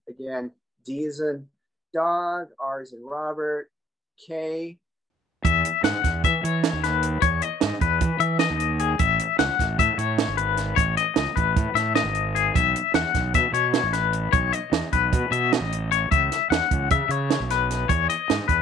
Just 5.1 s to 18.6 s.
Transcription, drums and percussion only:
5.45 kick medium
5.45 closed hi-hat medium
5.65 closed hi-hat medium
5.84 snare loud
5.84 closed hi-hat medium
6.04 kick medium
6.04 snare soft
6.04 closed hi-hat medium
6.24 kick medium
6.24 closed hi-hat medium
6.45 closed hi-hat medium
6.64 snare loud
6.64 closed hi-hat medium
6.84 snare soft
6.84 closed hi-hat medium
7.03 closed hi-hat medium
7.22 kick medium
7.22 closed hi-hat medium
7.42 closed hi-hat medium
7.61 snare loud
7.61 closed hi-hat medium
7.81 kick medium
7.81 closed hi-hat medium
8.01 kick medium
8.01 closed hi-hat medium
8.20 closed hi-hat soft
8.39 snare medium
8.39 closed hi-hat medium
8.60 closed hi-hat medium
8.79 closed hi-hat soft
8.99 kick medium
8.99 closed hi-hat medium
9.19 closed hi-hat medium
9.39 snare loud
9.39 closed hi-hat medium
9.59 kick medium
9.59 snare soft
9.59 closed hi-hat medium
9.79 kick medium
9.79 closed hi-hat medium
9.99 closed hi-hat medium
10.18 snare medium
10.18 closed hi-hat medium
10.38 closed hi-hat medium
10.57 snare soft
10.57 closed hi-hat medium
10.77 kick medium
10.77 closed hi-hat medium
10.97 closed hi-hat medium
11.16 snare loud
11.16 closed hi-hat medium
11.37 kick medium
11.37 closed hi-hat soft
11.56 kick medium
11.56 closed hi-hat medium
11.76 snare soft
11.76 closed hi-hat medium
11.95 snare medium
11.95 closed hi-hat medium
12.15 closed hi-hat medium
12.36 closed hi-hat soft
12.55 kick medium
12.55 closed hi-hat medium
12.76 closed hi-hat medium
12.94 snare loud
12.94 closed hi-hat medium
13.15 kick medium
13.15 snare soft
13.15 closed hi-hat medium
13.34 kick medium
13.34 closed hi-hat medium
13.54 closed hi-hat medium
13.74 snare medium
13.74 closed hi-hat medium
13.93 snare soft
13.93 closed hi-hat medium
14.13 closed hi-hat medium
14.33 kick medium
14.33 closed hi-hat medium
14.53 closed hi-hat medium
14.73 snare loud
14.73 closed hi-hat medium
14.93 kick medium
14.93 closed hi-hat medium
15.13 kick medium
15.13 closed hi-hat medium
15.33 closed hi-hat medium
15.53 snare loud
15.53 closed hi-hat medium
15.72 closed hi-hat medium
15.92 closed hi-hat soft
16.12 kick medium
16.12 closed hi-hat medium
16.32 snare soft
16.32 closed hi-hat medium
16.52 snare loud
16.52 closed hi-hat medium
16.71 kick medium
16.71 closed hi-hat medium
16.90 kick loud
16.90 closed hi-hat medium
17.10 closed hi-hat medium
17.30 snare medium
17.30 closed hi-hat medium
17.50 snare soft
17.50 closed hi-hat medium
17.71 snare soft
17.71 closed hi-hat medium
17.90 kick medium
17.90 closed hi-hat medium
18.10 closed hi-hat medium
18.30 snare loud
18.30 closed hi-hat medium
18.49 kick medium
18.49 closed hi-hat medium

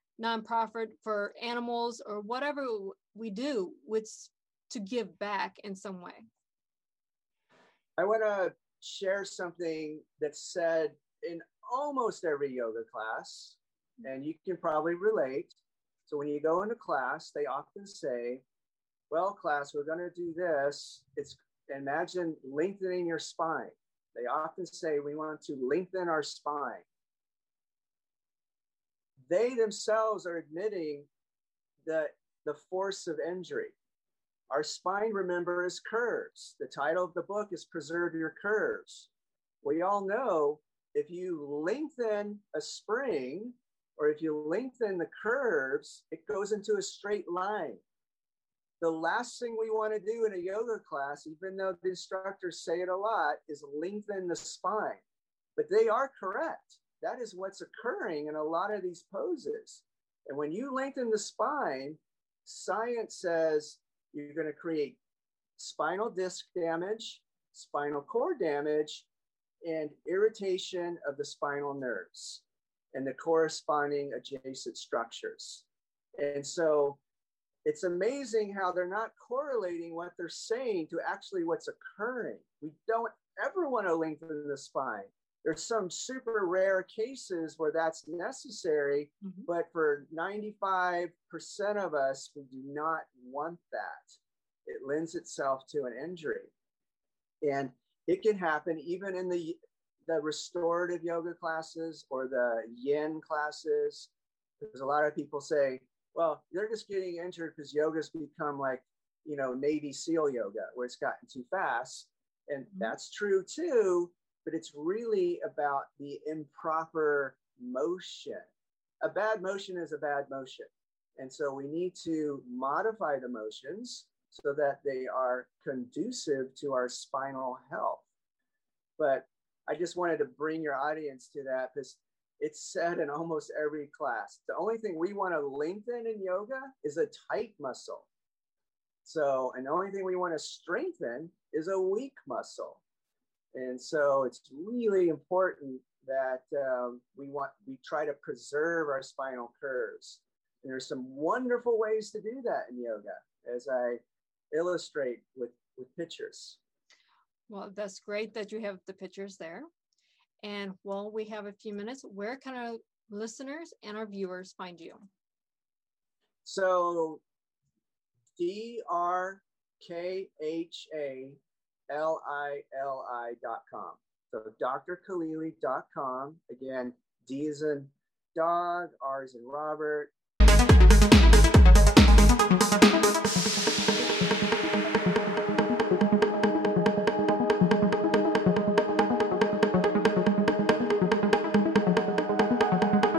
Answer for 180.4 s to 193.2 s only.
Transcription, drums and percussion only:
180.48 cross-stick medium
180.48 open hi-hat loud
180.59 closed hi-hat medium
180.69 kick loud
180.69 cross-stick loud
180.69 closed hi-hat medium
180.90 cross-stick medium
180.90 open hi-hat loud
181.02 closed hi-hat medium
181.12 kick loud
181.12 cross-stick medium
181.12 snare loud
181.12 closed hi-hat medium
181.33 cross-stick loud
181.33 open hi-hat loud
181.44 closed hi-hat medium
181.54 kick loud
181.54 cross-stick medium
181.54 closed hi-hat medium
181.75 cross-stick medium
181.75 open hi-hat loud
181.87 closed hi-hat medium
181.97 kick loud
181.97 cross-stick medium
181.97 snare loud
181.97 closed hi-hat medium
182.08 open hi-hat medium
182.18 cross-stick medium
182.18 open hi-hat loud
182.29 closed hi-hat medium
182.39 cross-stick medium
182.39 closed hi-hat medium
182.61 cross-stick medium
182.61 open hi-hat loud
182.72 closed hi-hat medium
182.82 cross-stick medium
182.82 snare loud
182.82 closed hi-hat medium
183.03 cross-stick medium
183.03 open hi-hat loud
183.14 closed hi-hat medium
183.25 cross-stick medium
183.46 cross-stick medium
183.67 cross-stick medium
183.88 cross-stick medium
184.10 cross-stick medium
184.31 cross-stick medium
184.52 cross-stick medium
184.73 cross-stick medium
184.95 cross-stick medium
185.16 cross-stick medium
185.37 cross-stick medium
185.58 cross-stick medium
185.80 cross-stick medium
186.01 cross-stick medium
186.22 cross-stick medium
186.43 cross-stick medium
186.65 cross-stick medium
186.86 cross-stick medium
187.07 cross-stick medium
187.29 cross-stick medium
187.50 cross-stick medium
187.71 cross-stick medium
187.92 cross-stick medium
188.14 cross-stick medium
188.35 cross-stick medium
188.56 cross-stick medium
188.78 cross-stick medium
188.99 cross-stick medium
189.20 cross-stick medium
189.41 cross-stick medium
189.63 cross-stick medium
189.84 cross-stick medium
190.05 cross-stick medium
190.26 cross-stick medium
190.48 cross-stick medium
190.69 cross-stick loud
190.90 cross-stick medium
191.12 cross-stick medium
191.33 cross-stick loud
191.54 cross-stick medium
191.76 cross-stick medium
191.97 cross-stick medium
192.18 cross-stick medium
192.39 cross-stick medium
192.61 cross-stick medium
192.82 cross-stick medium
193.03 cross-stick medium

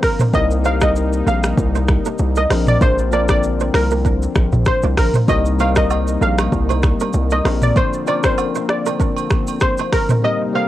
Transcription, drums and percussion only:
0.03 finger snap medium
0.03 kick medium
0.03 cross-stick medium
0.03 open hi-hat medium
0.03 shaker medium
0.19 mid tom loud
0.19 shaker medium
0.34 kick loud
0.34 shaker medium
0.51 shaker medium
0.65 shaker medium
0.81 finger snap medium
0.81 kick medium
0.81 cross-stick loud
0.81 shaker loud
0.96 shaker medium
1.13 shaker medium
1.27 shaker medium
1.44 finger snap medium
1.44 cross-stick loud
1.44 shaker loud
1.57 kick loud
1.57 shaker medium
1.75 shaker medium
1.88 finger snap medium
1.88 kick loud
1.88 cross-stick medium
1.88 shaker medium
2.05 shaker medium
2.18 shaker medium
2.36 shaker medium
2.50 finger snap medium
2.50 cross-stick medium
2.50 open hi-hat medium
2.50 shaker medium
2.67 mid tom loud
2.67 shaker medium
2.81 kick loud
2.81 shaker medium
2.98 shaker medium
3.12 shaker medium
3.29 finger snap medium
3.29 kick medium
3.29 cross-stick loud
3.29 shaker loud
3.43 shaker medium
3.60 shaker medium
3.74 finger snap medium
3.74 cross-stick loud
3.74 open hi-hat medium
3.74 shaker medium
3.91 shaker loud
4.05 kick medium
4.05 shaker medium
4.22 shaker medium
4.35 finger snap medium
4.35 kick loud
4.35 cross-stick medium
4.35 shaker medium
4.53 mid tom medium
4.53 shaker medium
4.66 finger snap medium
4.66 kick medium
4.66 cross-stick loud
4.66 shaker medium
4.83 shaker medium
4.98 finger snap medium
4.98 kick medium
4.98 cross-stick loud
4.98 open hi-hat medium
4.98 shaker medium
5.14 mid tom loud
5.14 shaker medium
5.28 kick loud
5.28 high agogo medium
5.28 shaker medium
5.46 shaker medium
5.59 high agogo medium
5.59 shaker medium
5.76 finger snap medium
5.76 kick medium
5.76 cross-stick loud
5.76 shaker loud
5.91 high agogo medium
5.91 low woodblock medium
5.91 shaker medium
6.08 shaker medium
6.22 shaker medium
6.38 finger snap medium
6.38 cross-stick loud
6.38 high agogo medium
6.38 shaker loud
6.52 kick medium
6.52 shaker medium
6.69 high agogo medium
6.69 shaker medium
6.83 finger snap medium
6.83 kick loud
6.83 cross-stick medium
6.83 shaker soft
7.00 high agogo medium
7.00 shaker medium
7.13 shaker medium
7.30 high agogo medium
7.30 shaker medium
7.45 finger snap medium
7.45 cross-stick medium
7.45 open hi-hat medium
7.45 shaker medium
7.62 mid tom medium
7.62 shaker medium
7.76 kick loud
7.76 high agogo medium
7.76 shaker medium
7.93 shaker medium
8.07 high agogo medium
8.07 shaker medium
8.24 finger snap medium
8.24 kick medium
8.24 cross-stick loud
8.24 shaker loud
8.38 high agogo medium
8.38 low woodblock medium
8.38 shaker medium
8.55 shaker medium
8.69 finger snap medium
8.69 cross-stick loud
8.69 shaker medium
8.86 high agogo medium
8.86 shaker loud
9.00 kick medium
9.00 shaker medium
9.17 high agogo medium
9.17 shaker medium
9.30 finger snap medium
9.30 kick loud
9.30 cross-stick medium
9.30 shaker medium
9.47 high agogo medium
9.47 shaker medium
9.60 finger snap medium
9.60 kick medium
9.60 cross-stick loud
9.60 shaker medium
9.78 high agogo medium
9.78 shaker medium
9.92 finger snap medium
9.92 kick medium
9.92 cross-stick medium
9.92 open hi-hat medium
9.92 shaker medium
10.09 mid tom loud
10.09 shaker medium

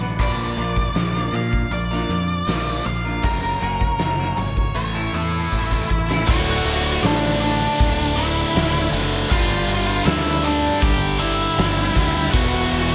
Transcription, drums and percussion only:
0.00 closed hi-hat medium
0.19 kick loud
0.19 closed hi-hat medium
0.57 closed hi-hat medium
0.76 kick medium
0.76 closed hi-hat medium
0.95 snare loud
0.95 closed hi-hat medium
1.34 closed hi-hat medium
1.53 kick medium
1.72 closed hi-hat medium
1.92 snare soft
2.10 closed hi-hat medium
2.48 snare loud
2.48 closed hi-hat soft
2.86 closed hi-hat medium
3.24 kick loud
3.24 closed hi-hat medium
3.61 closed hi-hat medium
3.81 kick medium
3.99 snare loud
3.99 closed hi-hat medium
4.38 closed hi-hat medium
4.57 kick medium
4.76 closed hi-hat medium
5.14 closed hi-hat medium
5.52 kick soft
5.71 kick medium
5.90 kick medium
6.11 snare medium
6.28 kick loud
6.28 crash loud
6.66 closed hi-hat medium
7.04 snare loud
7.04 closed hi-hat loud
7.42 closed hi-hat medium
7.61 closed hi-hat soft
7.80 kick loud
7.80 closed hi-hat loud
8.18 closed hi-hat medium
8.37 closed hi-hat soft
8.56 snare loud
8.56 closed hi-hat loud
8.75 closed hi-hat soft
8.93 closed hi-hat medium
9.31 kick loud
9.31 closed hi-hat loud
9.50 closed hi-hat soft
9.69 closed hi-hat medium
10.07 snare loud
10.07 closed hi-hat loud
10.44 closed hi-hat medium
10.64 closed hi-hat soft
10.82 kick loud
10.82 closed hi-hat loud
11.21 closed hi-hat medium
11.39 closed hi-hat medium
11.59 snare loud
11.59 closed hi-hat loud
11.77 closed hi-hat soft
11.96 kick medium
11.96 snare soft
11.96 closed hi-hat medium
12.34 kick loud
12.34 closed hi-hat loud
12.72 closed hi-hat medium

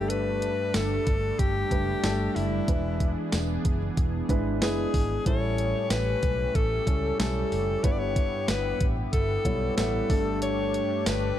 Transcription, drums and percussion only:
0.10 closed hi-hat loud
0.42 closed hi-hat medium
0.74 snare loud
0.74 closed hi-hat medium
0.74 tambourine medium
1.07 kick medium
1.07 closed hi-hat medium
1.39 kick medium
1.39 closed hi-hat medium
1.71 kick medium
1.71 closed hi-hat medium
2.04 snare loud
2.04 closed hi-hat medium
2.04 tambourine medium
2.36 open hi-hat medium
2.68 kick loud
2.68 closed hi-hat loud
3.00 kick medium
3.00 closed hi-hat medium
3.32 snare loud
3.32 closed hi-hat medium
3.32 tambourine medium
3.65 kick medium
3.65 closed hi-hat medium
3.97 kick medium
3.97 closed hi-hat medium
4.29 kick medium
4.29 closed hi-hat medium
4.62 snare loud
4.62 closed hi-hat medium
4.62 tambourine medium
4.94 kick medium
4.94 open hi-hat medium
5.26 kick loud
5.26 closed hi-hat medium
5.58 closed hi-hat medium
5.90 snare loud
5.90 closed hi-hat medium
5.90 tambourine medium
6.23 kick medium
6.23 closed hi-hat medium
6.55 kick medium
6.55 closed hi-hat medium
6.87 kick medium
6.87 closed hi-hat medium
7.20 snare loud
7.20 closed hi-hat medium
7.20 tambourine medium
7.52 open hi-hat medium
7.84 kick loud
7.84 closed hi-hat loud
8.16 kick medium
8.16 closed hi-hat medium
8.48 snare loud
8.48 closed hi-hat medium
8.48 tambourine medium
8.81 kick medium
8.81 closed hi-hat medium
9.13 kick medium
9.13 closed hi-hat medium
9.45 kick medium
9.45 closed hi-hat medium
9.78 snare loud
9.78 closed hi-hat medium
9.78 tambourine medium
10.10 kick loud
10.10 open hi-hat medium
10.42 closed hi-hat loud
10.74 closed hi-hat medium
11.06 snare loud
11.06 closed hi-hat loud
11.06 tambourine medium

